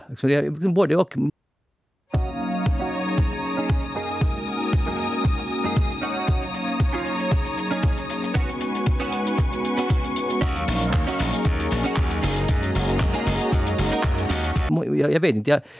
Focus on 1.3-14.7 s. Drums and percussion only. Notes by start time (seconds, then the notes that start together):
2.14 kick, closed hi-hat
2.28 closed hi-hat
2.41 closed hi-hat
2.54 closed hi-hat
2.66 kick, closed hi-hat
2.92 closed hi-hat
3.06 closed hi-hat
3.17 kick, closed hi-hat
3.32 closed hi-hat
3.43 closed hi-hat
3.58 closed hi-hat
3.70 kick, closed hi-hat
3.83 closed hi-hat
3.96 closed hi-hat
4.10 closed hi-hat
4.21 kick, closed hi-hat
4.36 closed hi-hat
4.48 closed hi-hat
4.61 closed hi-hat
4.73 kick, closed hi-hat
4.87 closed hi-hat
4.99 closed hi-hat
5.12 closed hi-hat
5.25 kick, closed hi-hat
5.38 closed hi-hat
5.50 closed hi-hat
5.64 closed hi-hat
5.76 kick, closed hi-hat
5.91 closed hi-hat
6.03 closed hi-hat
6.16 closed hi-hat
6.27 kick, closed hi-hat
6.42 closed hi-hat
6.54 closed hi-hat
6.68 closed hi-hat
6.80 kick, closed hi-hat
6.94 closed hi-hat
7.05 closed hi-hat
7.20 closed hi-hat
7.31 kick, closed hi-hat
7.45 closed hi-hat
7.58 closed hi-hat
7.71 closed hi-hat
7.83 kick, closed hi-hat
7.98 closed hi-hat
8.10 closed hi-hat
8.24 closed hi-hat
8.35 kick, closed hi-hat
8.49 closed hi-hat
8.61 closed hi-hat
8.75 closed hi-hat
8.86 kick, closed hi-hat
9.00 closed hi-hat
9.12 closed hi-hat
9.27 closed hi-hat
9.38 kick, closed hi-hat
9.53 closed hi-hat
9.65 closed hi-hat
9.78 closed hi-hat
9.90 kick, closed hi-hat
10.04 closed hi-hat
10.16 closed hi-hat
10.30 closed hi-hat
10.41 kick, closed hi-hat, shaker
10.56 closed hi-hat
10.68 open hi-hat, shaker
10.81 closed hi-hat, shaker
10.93 kick, clap, closed hi-hat, shaker
11.08 closed hi-hat
11.19 open hi-hat, shaker
11.33 closed hi-hat, shaker
11.45 kick, closed hi-hat, shaker
11.60 closed hi-hat
11.71 open hi-hat, shaker
11.85 closed hi-hat, shaker
11.97 kick, clap, closed hi-hat, shaker
12.11 closed hi-hat, shaker
12.23 open hi-hat, shaker
12.36 closed hi-hat, shaker
12.48 kick, closed hi-hat, shaker
12.63 closed hi-hat
12.75 open hi-hat, shaker
12.89 closed hi-hat, shaker
13.00 kick, clap, closed hi-hat, shaker
13.14 closed hi-hat
13.27 open hi-hat, shaker
13.41 closed hi-hat, shaker
13.52 kick, closed hi-hat, shaker
13.67 closed hi-hat
13.78 open hi-hat, shaker
13.92 closed hi-hat, shaker
14.03 kick, clap, closed hi-hat, shaker
14.18 closed hi-hat, shaker
14.30 open hi-hat, shaker
14.44 closed hi-hat, shaker
14.56 kick, closed hi-hat, shaker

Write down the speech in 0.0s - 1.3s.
Liksom, jag, liksom både och,